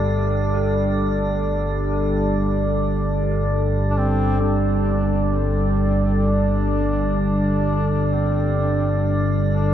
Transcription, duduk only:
3.90 D4
3.97 C4
4.42 D4
5.35 C4
6.28 D4
7.20 D4
8.13 C4
9.54 D4

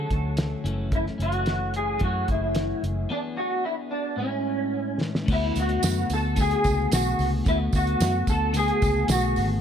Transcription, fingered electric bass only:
0.10 D2
0.64 F#1
1.19 F#1
2.01 F#2
2.28 F#1
2.83 F#1
5.28 D2
5.56 D2
5.83 F#2
6.10 D2
6.65 C#2
6.92 B1
7.19 C#2
7.46 D2
7.73 D2
8.00 F#2
8.27 D2
8.82 C#2
9.08 B1
9.36 G#1

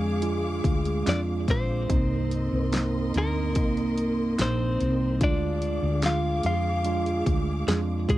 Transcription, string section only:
Already playing: G#4 F5 D6
1.90 A#4 D#5 C6
5.20 G#4 F5 D6

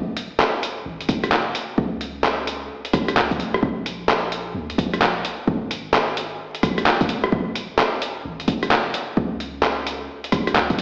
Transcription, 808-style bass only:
Already playing: D#1
0.85 G#1
1.09 F1
1.78 C#2
3.16 C#2
3.39 G#1
3.63 A#1
4.54 D2
4.78 A#1
5.47 G#1
7.09 D#1
7.32 D#1
8.25 G#1
8.48 F1
9.17 C#2
10.55 C#2

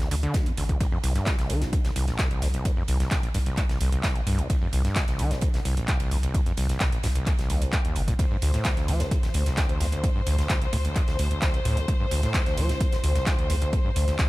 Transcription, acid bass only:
0.11 D3
0.23 D3
0.34 D2
0.46 F2
0.57 D2
0.69 D2
0.80 C2
0.92 F2
1.04 C2
1.15 G2
1.27 C2
1.39 C2
1.50 D#3
1.62 A#1
1.73 D#2
1.85 C2
1.96 C2
2.08 A#1
2.19 C2
2.31 C2
2.42 D#2
2.54 C2
2.65 D#2
2.77 F2
2.88 C2
3.00 C2
3.23 A#1
3.34 G2
3.46 C2
3.57 D#2
3.69 C2
3.81 C2
3.92 C2
4.15 A#1
4.27 G2
4.39 C2
4.50 C2
4.62 F2
4.73 C2
4.85 G2
4.96 C2
5.08 C2
5.19 D#3
5.31 A#1
5.42 D#2
5.54 C2
5.65 C2
5.77 A#1
5.88 C2
6.00 C2
6.11 D#2
6.23 C2
6.34 D#2
6.46 F2
6.58 C2
6.69 C2
6.81 C2
6.93 A#1
7.04 G2
7.16 C2
7.27 D#2
7.39 C2
7.50 D#2
7.62 C2
7.73 A#2
7.85 D#2
7.96 C2
8.08 A#2
8.19 D2
8.31 G2
8.42 D2
8.54 A2
8.65 D2
8.77 D2
8.88 F3
9.00 C2
9.11 F2
9.23 D1
9.34 D2
9.46 C2
9.57 D2
9.69 D2
9.80 F2
9.92 D2
10.04 F2
10.15 G2
10.27 D2
10.39 D2
10.50 D2
10.62 C2
10.73 A2
10.85 D2
10.96 F2
11.08 D2
11.19 D2
11.31 D2
11.42 D2
11.54 C2
11.65 A2
11.77 D2
11.88 D2
12.00 G2
12.11 D2
12.23 A2
12.35 D2
12.46 D2
12.58 F3
12.69 C2
12.81 F2
12.92 D1
13.04 D2
13.15 C2
13.27 D2
13.38 D2
13.50 F2
13.62 D2
13.73 F2
13.85 G2
13.96 D2
14.08 D2
14.19 D2

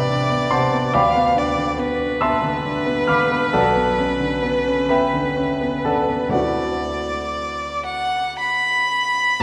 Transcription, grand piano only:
Already playing: A1 C3 B3 D4 A4 B4 D5 E5 F#5 G5 A5 B5
0.09 D4
0.30 B3
0.51 C3 C5 F#5 A5 C6
0.72 B3
0.93 D2 D5 G5 B5 D6
1.15 B3
1.35 D4
1.57 D3
1.78 B3
2.00 D4
2.21 B3 E5 A5 C6 E6
2.43 D3
2.65 D4
2.86 B3
3.07 D3 F5 B5 D6 F6
3.31 B3
3.53 B1 A4 D5 F#5 A5
3.76 B3
3.98 C#4
4.20 D3
4.42 B3
4.67 C#4
4.89 B3 B4 E5 G5 B5
5.13 D3
5.37 C#4
5.61 B3
5.85 D3 A4 D5 F#5 A5
6.09 B3
6.29 D2 D3 A3 C4 E4 F#5
6.34 F#4 B4 D5

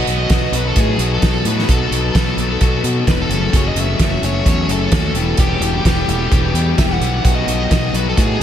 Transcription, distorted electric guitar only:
Already playing: B2 F#3
0.07 B3 D#4 F#4
0.31 F#3 B3 D#4 F#4
0.53 B3 D#4 F#4
0.76 B2 F#3 B3 D#4 F#4
0.98 B3 D#4 F#4
1.45 B3 D#4 F#4
1.69 B2 F#3 B3 D#4 F#4
1.92 B3 D#4 F#4
2.16 F#3 B3 D#4 F#4
2.39 B3 D#4 F#4
2.61 B2 F#3 B3 D#4 F#4
2.86 B3 D#4 F#4
3.31 F#2 C#3 F#3 A3 C#4 F#4
3.53 F#2 C#3 F#3 A3 C#4 F#4
3.76 F#3 A3 C#4 F#4
4.00 F#3 A3 C#4 F#4
4.23 F#3 A3 C#4 F#4
4.46 F#2 C#3 F#3 A3 C#4 F#4
4.69 F#3 A3 C#4 F#4
5.16 E2 B2 E3 G3 B3 G4
5.38 E2 B2 E3 G3 B3 G4
5.62 E3 G3 B3 G4
5.86 E3 G3 B3 G4
6.11 E3 G3 B3 G4
6.32 E2 B2 E3 G3 B3 G4
6.55 E3 G3 B3 G4
7.01 E3 G3 B3 G4
7.24 B2 F#3 B3 D#4 F#4
7.47 B3 D#4 F#4
7.70 F#3 B3 D#4 F#4
7.93 B3 D#4 F#4
8.17 B2 F#3 B3 D#4 F#4

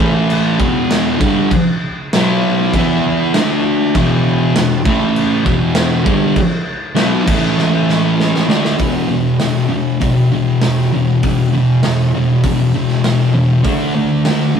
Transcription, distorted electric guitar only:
Already playing: A2
0.00 E3 A3
0.58 E2 B2 E3
1.20 G2 D3 G3
1.52 muted distorted electric guitar stroke
2.14 B2 F#3 B3
2.75 E3 B3 E4
3.35 D3 A3 D4
3.95 E2 B2 E3
4.55 E2 B2
4.85 A2 E3 A3
5.45 E2 B2 E3
6.04 G2 D3 G3
6.36 muted distorted electric guitar stroke
6.95 B2 F#3 B3
7.25 A2 E3 A3
8.47 D3 A3 D4
8.77 E2 B2 E3
9.08 E2 B2
9.40 E2 B2
9.68 E2 B2
10.00 E2 B2
10.32 E2 B2
10.62 E2 B2
10.93 E2 B2
11.23 E2 B2
11.53 E2 B2
11.84 E2 B2
12.15 E2 B2
12.45 E2 B2
12.74 E2 B2
13.05 E2 B2
13.33 E2 B2
13.64 D3 A3 D4
13.95 D3 A3
14.26 D3 A3
14.55 D3 A3

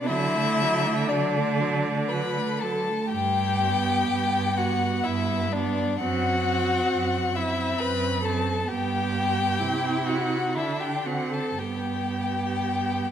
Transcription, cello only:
0.08 D3
3.12 G2
4.09 G2
5.05 G2
6.01 F#2
6.92 F#2
7.80 F#2
8.70 G2
9.61 C3
10.56 D3
11.58 G2

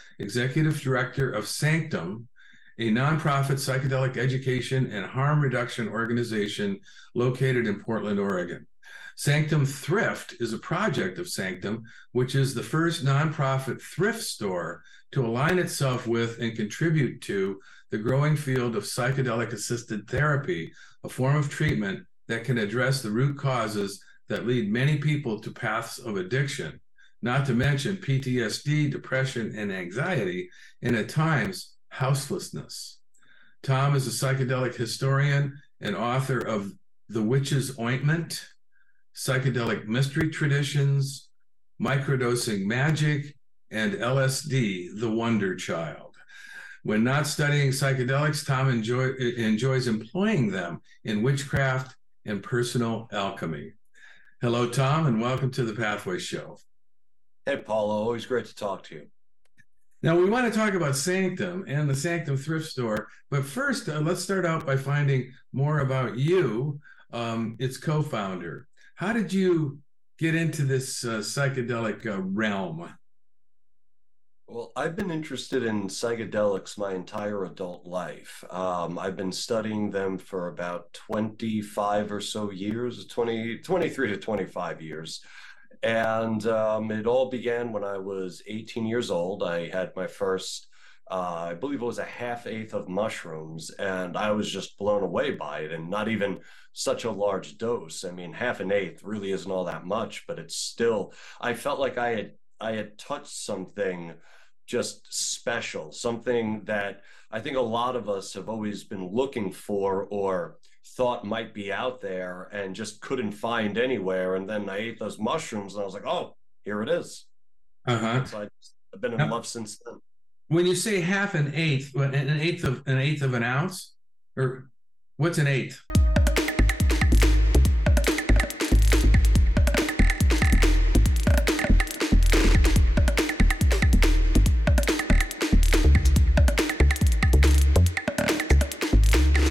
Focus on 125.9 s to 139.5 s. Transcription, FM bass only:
126.59 G#1
127.12 G#1
127.55 C2
128.29 G#1
128.72 G#1
129.04 G#1
129.35 E1
129.99 E1
130.52 E1
130.95 G#1
131.69 E1
132.12 E1
132.44 E1
132.76 D#1
133.40 D#1
133.93 D#1
134.35 G1
135.10 D#1
135.52 D#1
135.84 C#2
136.80 C#2
137.33 C#2
137.76 F2
138.50 C#2
138.93 G#1
139.14 C#2

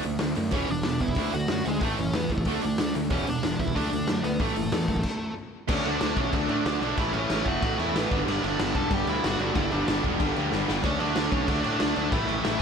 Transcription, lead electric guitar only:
0.54 C#4 C#5
0.70 D4 D5
1.01 E4 E5
1.34 F#4 F#5
1.68 G#3 G#4
1.85 A3 A4
1.99 C#4 C#5
2.14 B3 B4
2.31 A3 A4
2.62 D4 D5
3.11 C#4 C#5
3.29 D4 D5
3.59 E4 E5
3.75 D4 D5
4.23 B3 B4
4.39 A3 A4
5.70 C#4 C#5
5.86 D4 D5
6.20 C#4 C#5
6.34 D4 D5
6.82 D4 D5
6.99 E4 E5
7.13 C#4 C#5
7.47 F#4 F#5
7.79 E4 E5
7.97 B3 B4
8.28 D4 D5
8.45 D4 D5
8.75 A4 A5
8.93 G4 G5
9.09 E4 E5
9.25 F#4 F#5
9.56 E4 E5
9.72 D4 D5
10.85 C#4 C#5
11.00 D4 D5
11.31 C#4 C#5
11.49 D4 D5
11.96 D4 D5
12.12 E4 E5
12.28 E4 E5

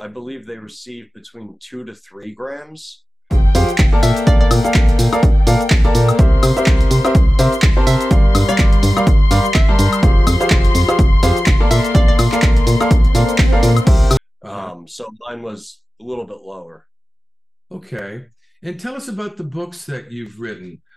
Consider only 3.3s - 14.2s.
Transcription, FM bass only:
3.31 F1
3.55 F2
3.79 F1
4.03 A#2
4.27 A#1
4.51 A#2
4.75 A#1
4.99 A#2
5.23 A#1
5.47 A#2
5.71 A#1
5.95 A#2
6.19 C2
6.43 C3
6.67 C2
6.91 C3
7.15 C2
7.39 C3
7.63 C2
7.87 C3
8.11 G1
8.35 G2
8.59 G1
8.83 G2
9.07 G1
9.31 G2
9.55 G1
9.79 G2
10.03 F1
10.27 F2
10.51 F1
10.75 F2
10.99 F1
11.23 F2
11.47 F1
11.71 A#2
11.95 A#1
12.19 A#2
12.43 A#1
12.67 A#2
12.91 A#1
13.15 A#2
13.39 A#1
13.63 A#2
13.87 C2
14.11 C3

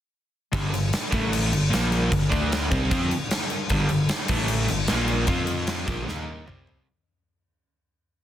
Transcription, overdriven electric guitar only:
0.52 G2 D3 G3
0.73 G2 D3
1.12 A2 E3 A3
1.53 G2 D3
1.70 A#2 F3 A#3
2.11 G2 D3
2.30 D3 A3 D4
2.71 C3 G3 C4
2.91 F3 C4 F4
3.71 G2 D3 G3
3.90 G2 D3
4.29 A2 E3 A3
4.69 G2 D3
4.89 A#2 F3 A#3
5.27 F3 C4 F4
5.86 A#2 F3 A#3
6.08 D#3 A#3 D#4
6.46 C3 G3 C4

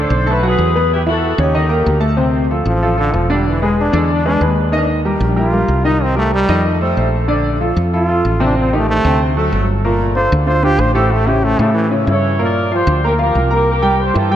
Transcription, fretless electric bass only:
0.10 B1
0.58 E2
1.38 D#2
1.86 D2
2.65 A1
3.14 E1
3.93 E2
4.41 D#2
5.20 A#1
5.68 C2
6.49 F2
6.97 A#1
7.77 F2
8.25 A1
9.05 D2
9.53 G1
10.32 D2
10.79 A1
11.59 A2
12.07 G2
12.87 D2
13.35 C2
14.15 G2

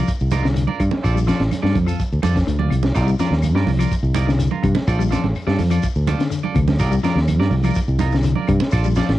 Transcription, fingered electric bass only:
0.21 C2
0.80 G2
1.04 A#1
1.40 A1
1.63 G2
1.75 F2
2.00 muted fingered electric bass stroke
2.12 D2
2.24 F2
2.47 D2
2.71 C2
2.96 C2
3.31 D#2
3.55 G2
3.67 C2
4.03 C2
4.64 G2
4.87 A#1
5.24 A1
5.47 G2
5.59 F2
5.96 D2
6.56 D2
6.80 C2
7.16 D#2
7.40 G2
7.51 C2
7.88 C2
8.49 G2
8.73 A#1
9.09 A1

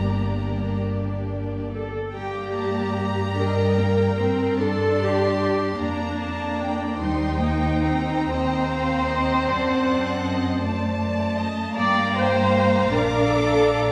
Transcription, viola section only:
Already playing: A#3 D4
1.70 A4
2.14 G4
3.36 A#4
4.59 A4
4.98 G4
5.77 D4
6.98 D#4
8.30 C5
11.76 D5
12.15 C5
12.90 A#4
13.30 A4

